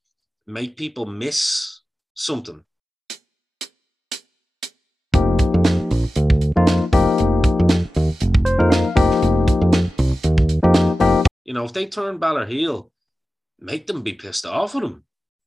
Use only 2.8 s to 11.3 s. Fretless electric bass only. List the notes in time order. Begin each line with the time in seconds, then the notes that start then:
5.14 F1
5.54 F2
5.80 muted fretless electric bass stroke
5.91 A#1
6.05 muted fretless electric bass stroke
6.16 D2
6.57 F2
6.93 F1
7.20 F1
7.60 F2
7.85 muted fretless electric bass stroke
7.96 D#2
8.10 muted fretless electric bass stroke
8.21 F1
8.60 F2
8.97 F1
9.22 F1
9.61 F2
9.87 muted fretless electric bass stroke
9.99 C2
10.13 muted fretless electric bass stroke
10.24 D#2
10.64 F2
11.01 F1